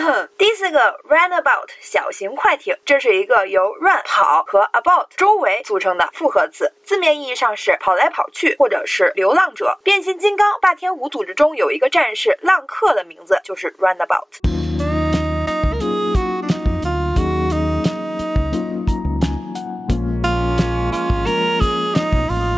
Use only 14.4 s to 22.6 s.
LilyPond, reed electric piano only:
\new Staff \with { instrumentName = "Reed electric piano" } { \time 4/4 \key dis \minor \tempo 4 = 88 << { r1 | r2 r8 ais''8 gis''8 fis''8 | r1 | } \\ { <fis ais cis' dis' eis'>2 <fis ais cis' dis' eis'>2 | <fis ais cis' dis' gis'>2 <fis ais cis' dis' eis'>2 | <eis gis ais cis' eis'>2 <eis gis ais cis' eis'>2 | } >> }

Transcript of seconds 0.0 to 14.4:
第四个 runabout 小型快艇，这是一个由 run 跑和 about 周围组成的复合词，字面意义上是跑来跑去。或者是流浪者。变形金刚霸天虎组织中有一个战士浪客的名字就是 Runabout。